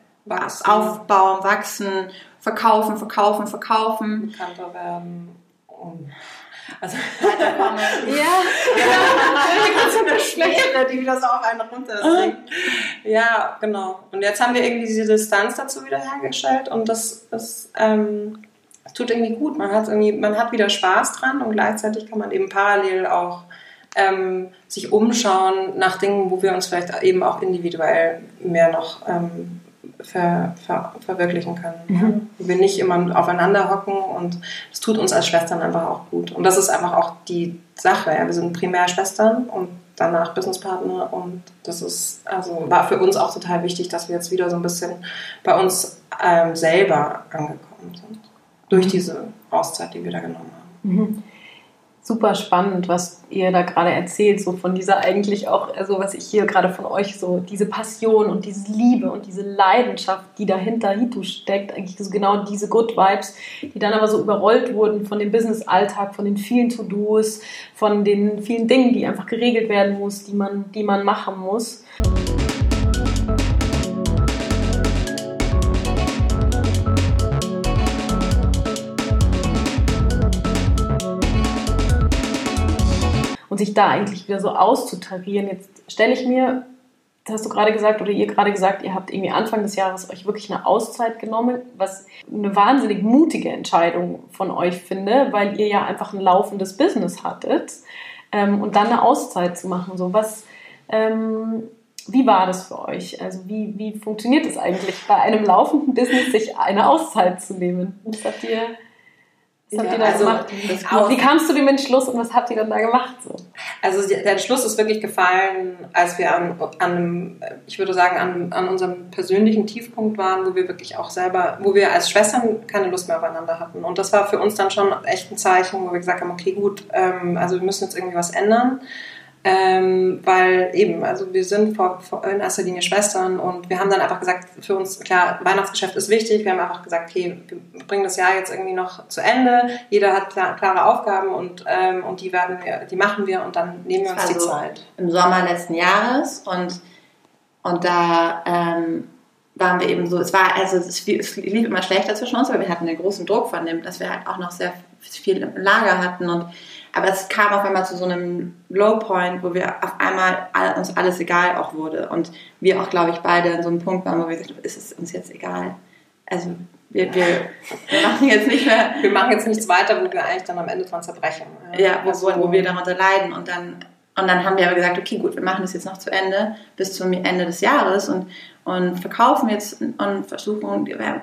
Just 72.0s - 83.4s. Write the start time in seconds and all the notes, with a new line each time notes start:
Already playing: A3 C#4 F#4
72.04 F#1 F#3 E5, kick, closed hi-hat
72.16 snare
72.27 E1 E3, closed hi-hat
72.38 C#2 A3, snare
72.49 snare, closed hi-hat
72.61 kick
72.71 F#1 A3, snare, closed hi-hat
72.83 kick
72.94 B3, closed hi-hat
73.06 A3, snare
73.16 closed hi-hat
73.28 F#1 A3
73.38 snare, closed hi-hat
73.50 kick
73.61 A3, snare, closed hi-hat
73.73 C#2, snare, closed hi-hat
73.83 F#3, closed hi-hat
74.06 E1 E3, closed hi-hat
74.17 C#2 A3, kick
74.28 snare, closed hi-hat
74.40 snare
74.51 F#1 A3, snare, closed hi-hat
74.62 snare
74.73 B3, closed hi-hat
74.84 A3, snare, closed hi-hat
74.95 snare
75.07 C#4, closed hi-hat
75.18 closed hi-hat
75.40 E1 F#4, snare, closed hi-hat
75.52 C#2 F#3, kick
75.62 F#1 F#3 C#5, kick, closed hi-hat
75.74 snare
75.85 E1 E3 A3 C#4 F#4, closed hi-hat
75.97 C#2 A3 C#4 F#4, snare
76.07 snare, closed hi-hat
76.19 kick
76.30 F#1 A3, closed hi-hat
76.41 kick
76.52 B3, closed hi-hat
76.64 A3, snare
76.74 closed hi-hat
76.86 F#1 A3
76.97 snare, closed hi-hat
77.09 kick
77.19 A3, closed hi-hat
77.31 C#2
77.42 F#3, closed hi-hat
77.64 E1 E3 A3 C#4 F#4, closed hi-hat
77.76 C#2 A3 C#4 F#4, kick
77.87 snare, closed hi-hat
77.98 snare
78.09 F#1 A3, closed hi-hat
78.21 snare
78.31 B3, kick, closed hi-hat
78.43 A3, kick
78.54 closed hi-hat
78.65 A3, snare
78.76 closed hi-hat
78.99 A3, snare, closed hi-hat
79.10 kick
79.21 F#1 F#3 E5, kick, closed hi-hat
79.33 snare
79.43 E1 E3 A3 C#4 F#4, closed hi-hat
79.55 C#2 A3, snare
79.66 snare, closed hi-hat
79.77 kick
79.88 F#1 A3, snare, closed hi-hat
80.00 kick
80.10 B3, closed hi-hat
80.22 A3, kick
80.33 closed hi-hat
80.44 F#1 A3, snare
80.55 snare, closed hi-hat
80.67 kick
80.78 A3, closed hi-hat
80.89 C#2
81.00 F#3, closed hi-hat
81.22 E1 E3 A3 C#4 F#4, snare, closed hi-hat
81.34 C#2 A3 C#4 F#4, kick
81.44 snare, closed hi-hat
81.56 snare
81.67 F#1 A3, closed hi-hat
81.79 snare
81.89 B3, kick, closed hi-hat
82.01 A3, kick
82.12 snare, closed hi-hat
82.23 A3, snare, closed hi-hat
82.34 snare, closed hi-hat
82.46 A3 C#4 F#4, snare, closed hi-hat
82.57 E1 A3, closed hi-hat
82.68 snare
82.79 F#1 F#3, kick, closed hi-hat, crash
82.91 snare
83.01 E1 E3 A3 C#4 F#4, closed hi-hat
83.13 C#2 A3 C#4 F#4, snare
83.24 snare, closed hi-hat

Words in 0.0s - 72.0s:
wachsen. aufbauen, wachsen, verkaufen, verkaufen, verkaufen. Bekannter werden. Und also weiterkommen. ja, ja. so eine Schwäche, die wieder so auf einen runter Ja, genau. Und jetzt haben wir irgendwie diese Distanz dazu wieder hergestellt und das, das ähm, tut irgendwie gut. Man hat irgendwie, man hat wieder Spaß dran und gleichzeitig kann man eben parallel auch ähm, sich umschauen nach Dingen, wo wir uns vielleicht eben auch individuell mehr noch ähm, ver, ver, verwirklichen können. Mhm. Wo wir nicht immer aufeinander hocken und das tut uns als Schwestern einfach auch gut. Und das ist einfach auch die Sache. Ja. Wir sind primär Schwestern und danach Businesspartner und das ist, also war für uns auch total wichtig, dass wir jetzt wieder so ein bisschen bei uns ähm, selber angekommen sind. Durch diese Auszeit, die wir da genommen haben. Mhm super spannend, was ihr da gerade erzählt, so von dieser eigentlich auch, also was ich hier gerade von euch so, diese Passion und diese Liebe und diese Leidenschaft, die dahinter Hitu steckt, eigentlich so genau diese Good Vibes, die dann aber so überrollt wurden von dem Business-Alltag, von den vielen To-Dos, von den vielen Dingen, die einfach geregelt werden muss, die man, die man machen muss